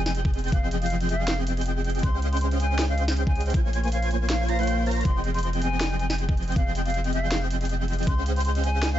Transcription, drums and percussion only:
0.06 snare medium
0.06 closed hi-hat medium
0.10 closed hi-hat medium
0.15 closed hi-hat medium
0.25 kick loud
0.34 closed hi-hat medium
0.39 closed hi-hat medium
0.44 closed hi-hat medium
0.48 closed hi-hat medium
0.52 kick loud
0.52 closed hi-hat medium
0.71 closed hi-hat medium
0.82 closed hi-hat medium
0.86 closed hi-hat medium
0.90 closed hi-hat medium
1.01 closed hi-hat medium
1.09 closed hi-hat medium
1.28 snare loud
1.28 closed hi-hat medium
1.47 closed hi-hat medium
1.57 closed hi-hat medium
1.61 closed hi-hat medium
1.66 closed hi-hat medium
1.84 closed hi-hat medium
1.90 closed hi-hat medium
1.95 closed hi-hat medium
1.99 closed hi-hat medium
2.03 kick loud
2.03 closed hi-hat medium
2.22 closed hi-hat medium
2.33 closed hi-hat medium
2.37 closed hi-hat medium
2.41 closed hi-hat medium
2.51 closed hi-hat medium
2.60 closed hi-hat medium
2.79 snare loud
2.79 closed hi-hat medium
2.98 closed hi-hat medium
3.08 snare medium
3.08 closed hi-hat medium
3.12 closed hi-hat medium
3.17 closed hi-hat medium
3.27 kick loud
3.35 closed hi-hat soft
3.41 closed hi-hat medium
3.46 closed hi-hat medium
3.50 closed hi-hat medium
3.54 kick loud
3.54 closed hi-hat medium
3.73 closed hi-hat medium
3.84 closed hi-hat medium
3.88 closed hi-hat medium
3.92 closed hi-hat medium
4.02 closed hi-hat medium
4.11 closed hi-hat medium
4.30 snare loud
4.30 closed hi-hat medium
4.49 closed hi-hat medium
4.59 closed hi-hat soft
4.63 closed hi-hat medium
4.67 closed hi-hat medium
4.86 closed hi-hat soft
4.91 closed hi-hat medium
4.97 closed hi-hat soft
5.01 closed hi-hat medium
5.05 kick loud
5.05 closed hi-hat medium
5.24 closed hi-hat medium
5.34 closed hi-hat soft
5.39 closed hi-hat medium
5.43 closed hi-hat medium
5.53 closed hi-hat medium
5.62 closed hi-hat medium
5.81 snare loud
5.81 closed hi-hat medium
5.99 closed hi-hat medium
6.10 snare medium
6.10 closed hi-hat soft
6.14 closed hi-hat medium
6.18 closed hi-hat medium
6.29 kick loud
6.37 closed hi-hat soft
6.43 closed hi-hat medium
6.48 closed hi-hat soft
6.52 closed hi-hat medium
6.56 kick loud
6.56 closed hi-hat medium
6.75 closed hi-hat medium
6.86 closed hi-hat soft
6.90 closed hi-hat medium
6.94 closed hi-hat medium
7.04 closed hi-hat medium
7.13 closed hi-hat medium
7.32 snare loud
7.32 closed hi-hat medium
7.51 closed hi-hat medium
7.61 closed hi-hat soft
7.65 closed hi-hat medium
7.69 closed hi-hat medium
7.88 closed hi-hat soft
7.93 closed hi-hat medium
7.99 closed hi-hat soft
8.03 closed hi-hat medium
8.07 kick loud
8.07 closed hi-hat medium
8.26 closed hi-hat medium
8.36 closed hi-hat medium
8.41 closed hi-hat medium
8.45 closed hi-hat medium
8.55 closed hi-hat medium
8.64 closed hi-hat medium
8.83 snare loud
8.83 closed hi-hat medium

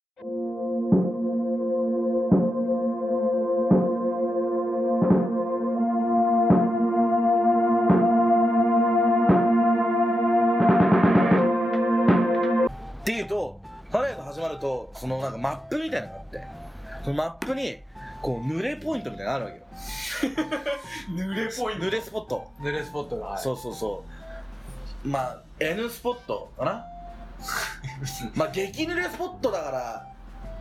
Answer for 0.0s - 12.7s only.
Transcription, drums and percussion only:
0.92 snare loud
2.32 snare loud
3.71 snare loud
5.02 snare soft
5.10 snare loud
6.50 snare loud
7.90 snare loud
9.29 snare loud
10.60 snare soft
10.69 snare medium
10.80 snare medium
10.92 snare medium
11.03 snare medium
11.15 snare medium
11.31 snare medium
11.39 closed hi-hat medium
11.73 closed hi-hat medium
12.08 snare loud
12.08 closed hi-hat medium
12.35 closed hi-hat soft
12.43 closed hi-hat medium

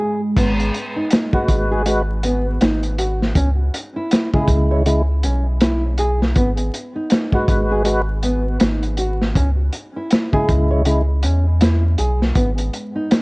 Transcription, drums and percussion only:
0.36 kick loud
0.36 closed hi-hat medium
0.36 crash medium
0.60 closed hi-hat soft
0.74 closed hi-hat medium
1.10 snare loud
1.10 closed hi-hat medium
1.33 kick medium
1.48 kick medium
1.48 closed hi-hat medium
1.86 closed hi-hat medium
2.23 closed hi-hat medium
2.61 snare loud
2.61 closed hi-hat medium
2.83 closed hi-hat soft
2.99 closed hi-hat medium
3.23 snare soft
3.36 kick loud
3.36 closed hi-hat medium
3.74 closed hi-hat medium
4.11 snare loud
4.11 closed hi-hat medium
4.33 kick medium
4.48 kick medium
4.48 closed hi-hat medium
4.86 closed hi-hat medium
5.23 closed hi-hat medium
5.61 snare loud
5.61 closed hi-hat medium
5.98 closed hi-hat medium
6.22 snare soft
6.35 kick loud
6.35 closed hi-hat medium
6.57 closed hi-hat soft
6.74 closed hi-hat medium
7.10 snare loud
7.10 closed hi-hat medium
7.33 kick medium
7.48 kick loud
7.48 closed hi-hat medium
7.85 closed hi-hat loud
8.23 closed hi-hat medium
8.60 snare loud
8.60 closed hi-hat medium
8.83 closed hi-hat soft
8.97 closed hi-hat medium
9.22 snare soft
9.35 kick loud
9.35 closed hi-hat medium
9.73 closed hi-hat medium
10.10 snare loud
10.10 closed hi-hat medium
10.33 kick medium
10.48 kick loud
10.48 closed hi-hat medium
10.85 closed hi-hat medium
11.23 closed hi-hat medium
11.61 snare loud
11.61 closed hi-hat medium
11.98 closed hi-hat medium
12.22 snare soft
12.35 kick loud
12.35 closed hi-hat medium
12.58 closed hi-hat soft
12.74 closed hi-hat medium
13.11 snare loud
13.11 closed hi-hat medium

